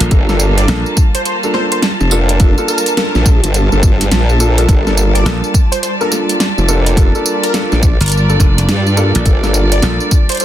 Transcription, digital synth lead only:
0.58 D5
1.15 C5
1.26 C5
1.54 C5
1.72 C5
2.68 A#4
2.97 A#4
5.15 D5
5.72 C5
5.83 C5
6.01 A#4
7.43 A#4
8.01 A#4
9.72 D5
10.30 C5
10.41 C5

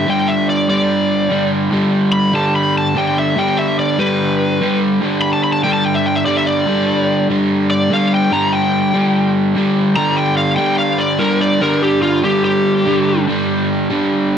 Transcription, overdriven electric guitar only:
0.07 G2 D3 G3
0.68 G2 D3 G3
1.30 G2 D3 G3
1.71 G2 D3 G3
2.33 G2 D3 G3
2.95 G2 D3 G3
3.35 G2 D3 G3
3.98 G2 D3 G3
4.61 G2 D3 G3
5.01 G2 D3 G3
5.64 G2 D3 G3
6.26 G2 D3 G3
6.66 G2 D3 G3
7.29 G2 D3 G3
7.90 G2 D3 G3
8.32 G2 D3 G3
8.94 G2 D3 G3
9.55 G2 D3 G3
9.96 G2 D3 G3
10.57 G2 D3 G3
11.20 G2 D3 G3
11.61 G2 D3 G3
12.23 G2 D3 G3
12.86 G2 D3 G3
13.28 G2 D3 G3
13.90 G2 D3 G3

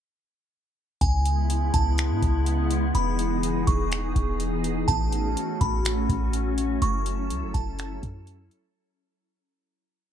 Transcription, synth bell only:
1.01 G#5
1.74 A5
2.95 B5
3.67 C#6
4.88 A5
5.61 B5
6.82 C#6
7.54 A5

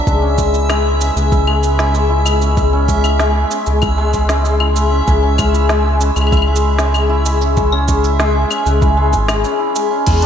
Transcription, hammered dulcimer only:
Already playing: F#3 B3 D4
0.07 G#3
0.22 C#4
0.38 G#3
0.53 E4
0.69 G#3
1.01 C#4
1.16 G#3
1.31 E4
1.47 G#3
1.78 C#4
1.94 G#3
2.10 E4
2.25 G#3
2.41 C#4
2.57 G#3
2.73 C#4
2.88 G#3
3.04 E4
3.19 G#3
3.51 C#4
3.66 G#3
3.82 E4
3.98 G#3
4.29 C#4
4.44 G#3
4.60 E4
4.76 G#3
4.91 C#4
5.07 G#3
5.23 C#4
5.38 G#3
5.54 E4
5.69 G#3
6.00 C#4
6.16 G#3
6.32 E4
6.47 G#3
6.78 C#4
6.94 G#3
7.09 E4
7.26 G#3
7.41 C#4
7.56 G#3
7.72 C#4
7.88 G#3
8.03 E4
8.19 G#3
8.50 C#4
8.65 G#3
8.81 E4
8.97 G#3
9.28 G#4
9.44 C#4
9.59 E4
9.75 G#3
9.91 C#4
10.06 G#3
10.22 D4

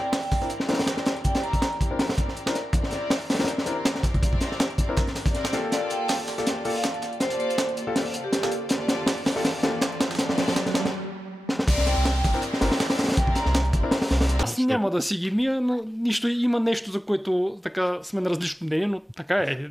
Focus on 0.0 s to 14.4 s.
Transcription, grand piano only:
0.42 C4 D4 E4 A#4
0.69 C4 D4 E4 A#4
1.91 C4 D4 E4 A#4
2.47 C4 D4 E4 A#4
3.40 C4 D4 E4 A#4
3.67 C4 D4 E4 A#4
4.89 C4 D4 E4 A#4
5.53 A#3 F4 G4 A4
6.38 A#3 F4 G4 A4
6.65 A#3 F4 G4 A4
7.87 A#3 F4 G4 A4
8.43 A#3 F4 G4 A4
9.36 A#3 F4 G4 A4
9.63 A#3 F4 G4 A4
12.34 C4 D4 E4 A#4
12.61 C4 D4 E4 A#4
13.83 C4 D4 E4 A#4
14.39 C4 D4 E4 A#4

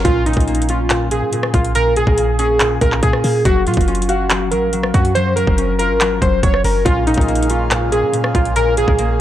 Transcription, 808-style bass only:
0.05 A#1
0.37 A#1
1.22 A#2
1.54 A#1
2.07 A#1
2.81 A#1
3.03 A#2
3.24 A#2
3.45 F#1
3.67 A#2
3.77 F#1
4.52 A#1
4.94 F#2
5.47 F#1
5.90 G#1
6.22 F#1
6.43 F#1
6.64 F#1
6.86 A#1
7.18 A#1
8.03 A#2
8.35 A#1
8.88 A#1

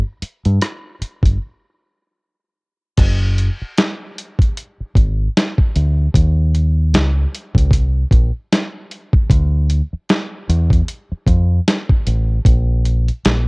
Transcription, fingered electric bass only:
0.22 muted fingered electric bass stroke
0.46 G2
1.01 muted fingered electric bass stroke
1.24 G1
2.99 F#1
3.62 muted fingered electric bass stroke
4.80 muted fingered electric bass stroke
4.96 G#1
5.76 D2
6.15 D#2
6.93 C#2
7.55 C#2
7.71 C2
8.12 A#1
9.30 D2
9.93 muted fingered electric bass stroke
10.49 E2
11.12 muted fingered electric bass stroke
11.27 F2
12.07 A1
12.46 A#1
13.26 A#1

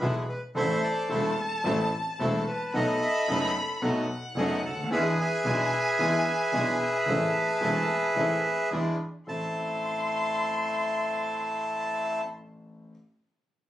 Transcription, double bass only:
0.00 B1
0.55 A1
1.10 E1
1.65 A1
2.20 E1
2.74 B1
3.28 F#1
3.82 B1
4.36 F#1
4.63 D2
4.90 E2
5.45 B1
5.99 E2
6.53 B1
7.07 A1
7.61 E1
8.15 A1
8.71 E2
9.27 A1

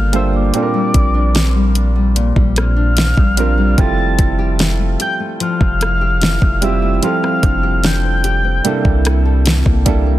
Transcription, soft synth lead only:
Already playing: F6
0.16 E6
0.36 D6
2.58 F6
3.80 A6
5.01 G6
5.42 F6
6.64 E6
7.05 F6
7.86 G6

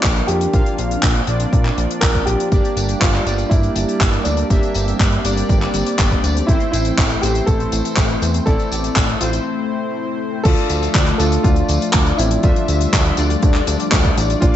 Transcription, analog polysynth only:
Already playing: A#3 D4 F4 D5
0.53 A#3 D4 F4 F5
1.28 A#3 D4 F4 D5
2.52 A#3 D4 G4 D5
3.26 A#3 D4 G4 D5
4.50 A#3 D4 G4 E5
5.25 A#3 D4 G4 D5
6.48 A3 C4 E4 C5
7.23 A3 C4 E4 C5
8.47 A3 C4 E4 D5
9.21 A3 C4 E4 C5
10.45 A3 D4 F4 D5
11.19 A3 D4 F4 D5
12.44 A3 D4 F4 E5
13.18 A3 D4 F4 D5
14.42 A#3 D4 F4 D5

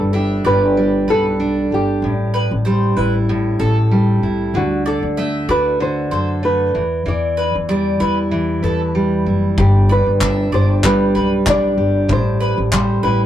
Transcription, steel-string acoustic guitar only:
Already playing: G3 D4 B4
0.14 D4
0.45 G4
0.77 G3
1.09 B4
1.40 D4
1.72 G4
2.04 A2
2.66 G3
2.97 E4
3.29 A2
3.60 A4
3.91 G3
4.23 E4
4.55 D3
5.18 A3
5.49 F#4
5.80 D3
6.11 A4
6.43 A3
6.75 E3
7.06 E3
7.69 G3
8.00 E4
8.31 E3
8.63 B4
8.95 G3
9.26 E4
9.59 G3
10.21 D4
10.53 G4
10.83 G3
11.15 B4
11.47 D4
11.78 G4
12.09 A2
12.72 G3
13.04 E4

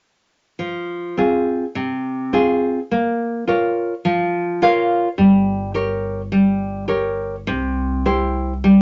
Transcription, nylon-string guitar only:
0.59 F3
1.17 C4 F4 G#4
1.75 C3
2.33 C4 F4 G#4
2.92 A#3
3.48 F4 A#4 C#5
4.05 F3
4.62 F4 A#4 C#5 F5
5.18 G3
5.74 G4 A#4 C#5
6.32 G3
6.88 G4 A#4 C#5
7.47 C3
8.05 E4 G4 C5
8.64 G3

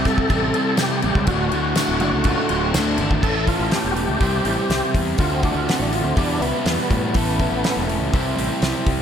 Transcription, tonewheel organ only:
0.05 A4
0.78 G4
1.04 G4
1.28 F#4
3.23 A4
3.48 F4
3.72 G4
3.91 F#4
3.96 G4
5.19 F4
5.32 C4
5.45 D4
5.58 F4
5.70 C4
5.82 D4
5.94 F4
6.04 C4
6.17 D4
6.42 B3

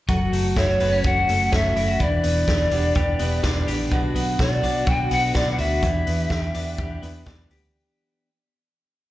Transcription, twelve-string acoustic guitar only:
0.09 F#3 A3 C#4 F#4
0.80 F#3 A3 C#4 F#4
1.04 F#3 A3 C#4 F#4
1.27 F#3 A3 C#4 F#4
1.51 F#3 A3 C#4 F#4
1.76 F#3 A3 C#4 F#4
2.01 E3 B3 D4 G4
2.72 E3 B3 D4 G4
2.96 E3 B3 D4 G4
3.19 E3 B3 D4 G4
3.43 E3 B3 D4 G4
3.68 E3 B3 D4 G4
3.91 B2 F#3 B3 D4 F#4
4.62 F#3 B3 D4 F#4
4.86 F#3 B3 D4 F#4
5.10 F#3 B3 D4 F#4
5.34 F#3 B3 D4 F#4
5.59 F#3 B3 D4 F#4
5.83 E3 B3 D4 G4
6.54 E3 B3 D4 G4
6.78 E3 B3 D4 G4
7.02 E3 B3 D4 G4
7.25 E3 B3 D4 G4
7.50 E3 B3 D4 G4

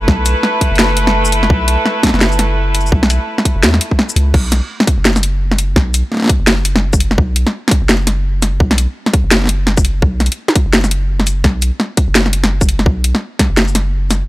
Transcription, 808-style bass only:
0.08 B1
0.72 F#1
1.50 B1
2.14 F#1
2.92 B1
3.56 F#1
3.63 E2
4.16 C#2
4.34 B1
4.98 F#1
5.76 B1
6.40 F#1
7.18 B1
7.82 F#1
8.60 B1
9.24 F#1
10.02 B1
10.66 F#1
11.44 B1
12.08 F#1
12.86 B1
13.50 F#1

